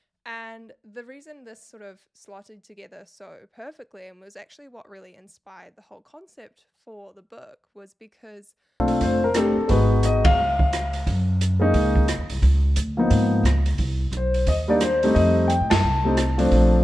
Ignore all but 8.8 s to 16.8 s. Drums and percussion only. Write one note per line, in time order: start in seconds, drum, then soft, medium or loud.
8.88 open hi-hat soft
9.01 kick soft
9.01 open hi-hat soft
9.34 cross-stick medium
9.34 closed hi-hat medium
9.69 kick soft
9.69 open hi-hat soft
10.03 closed hi-hat soft
10.25 kick medium
10.25 ride medium
10.59 kick soft
10.73 cross-stick medium
10.73 closed hi-hat soft
10.93 open hi-hat soft
11.07 kick soft
11.07 open hi-hat soft
11.41 closed hi-hat soft
11.74 kick soft
11.74 open hi-hat soft
11.96 kick soft
12.08 cross-stick medium
12.08 closed hi-hat soft
12.30 open hi-hat soft
12.42 kick soft
12.42 open hi-hat soft
12.76 closed hi-hat soft
13.10 kick soft
13.10 open hi-hat soft
13.45 cross-stick medium
13.45 closed hi-hat soft
13.66 open hi-hat soft
13.78 kick soft
13.78 open hi-hat soft
14.13 closed hi-hat medium
14.34 open hi-hat soft
14.47 kick soft
14.47 open hi-hat soft
14.81 cross-stick medium
14.81 closed hi-hat soft
15.03 open hi-hat soft
15.16 kick soft
15.16 open hi-hat soft
15.50 closed hi-hat soft
15.71 snare medium
15.71 ride medium
16.17 cross-stick medium
16.17 closed hi-hat soft
16.39 open hi-hat soft
16.51 kick soft
16.51 open hi-hat soft